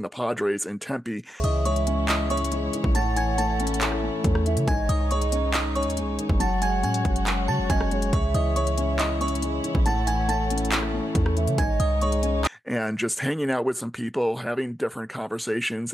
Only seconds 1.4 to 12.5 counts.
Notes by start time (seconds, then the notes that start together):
Already playing: C#3 G#3 E4 C#5 E5
1.44 C#2 E3 D#5 D#6, closed hi-hat
1.65 G#3 C#5 C#6, closed hi-hat
1.76 closed hi-hat
1.87 C#4, closed hi-hat
2.09 E4 D#5 D#6, clap, closed hi-hat
2.30 C#4 C#5 C#6, closed hi-hat
2.37 closed hi-hat
2.44 closed hi-hat
2.52 G#3, closed hi-hat
2.73 E3, closed hi-hat
2.84 A1, kick
2.95 A2 A3 E4 F#5 A5 A6, closed hi-hat
3.16 E3 G#5 G#6, closed hi-hat
3.38 A3 A5 A6, closed hi-hat
3.60 C#4, closed hi-hat
3.67 closed hi-hat
3.74 closed hi-hat
3.81 E4, clap, closed hi-hat
3.92 cross-stick
4.03 C#4
4.24 E2 A3, kick, closed hi-hat
4.35 cross-stick
4.46 E3 E5, closed hi-hat
4.57 C#3, closed hi-hat
4.67 G#1 G#2 G#3 D#4 C#5 D#5 G#5 G#6, kick, closed hi-hat
4.89 C2 D#3 D#5 D#6, closed hi-hat
5.11 G#3 C#5 C#6, closed hi-hat
5.22 closed hi-hat
5.32 C#4, closed hi-hat
5.54 D#4 D#5 D#6, clap, closed hi-hat
5.75 C#4 C#5 C#6, closed hi-hat
5.83 D#2, closed hi-hat
5.90 closed hi-hat
5.97 G#3, closed hi-hat
6.02 C2
6.19 D#3, closed hi-hat
6.29 F#1, kick
6.40 F#3 G#3 F#4 F#5 A5 A6, closed hi-hat
6.61 G#3 G#5 G#6, closed hi-hat
6.83 A2 C#4 G#5 G#6, closed hi-hat
6.94 closed hi-hat
7.05 F#1 F#4, kick, closed hi-hat, open hi-hat
7.16 closed hi-hat
7.27 F#5, clap, closed hi-hat
7.48 C#3 F#4 A5 A6
7.59 F#1
7.70 F#1 C#4 D#5 G#5 G#6, kick, closed hi-hat
7.81 cross-stick
7.91 G#3 C#5, closed hi-hat
8.02 closed hi-hat
8.13 C#2 C#3 E4 C#5 E5 C#6, kick, closed hi-hat
8.34 C#2 E3 D#5 D#6, closed hi-hat
8.56 G#3 C#5 C#6, closed hi-hat
8.67 closed hi-hat
8.77 C#4, closed hi-hat
8.99 E4 D#5 D#6, clap, closed hi-hat
9.20 C#4 C#5 C#6, closed hi-hat
9.28 closed hi-hat
9.35 closed hi-hat
9.42 G#3, closed hi-hat
9.64 E3, closed hi-hat
9.75 A1, kick
9.86 A2 A3 F#5 A5 A6, closed hi-hat
10.07 E3 G#5 G#6, closed hi-hat
10.28 A3 A5 A6, closed hi-hat
10.50 C#4, closed hi-hat
10.58 closed hi-hat
10.65 closed hi-hat
10.72 E4, clap, closed hi-hat
10.83 cross-stick
10.94 C#4
11.14 E2 A3, kick, closed hi-hat
11.26 cross-stick
11.37 E3 E5, closed hi-hat
11.47 C#3, closed hi-hat
11.58 G#1 G#2 G#3 D#4 C#5 D#5 G#5 G#6, kick, closed hi-hat
11.80 C2 D#3 D#5 D#6, closed hi-hat
12.01 G#3 C#5 C#6, closed hi-hat
12.12 closed hi-hat
12.23 C#4, closed hi-hat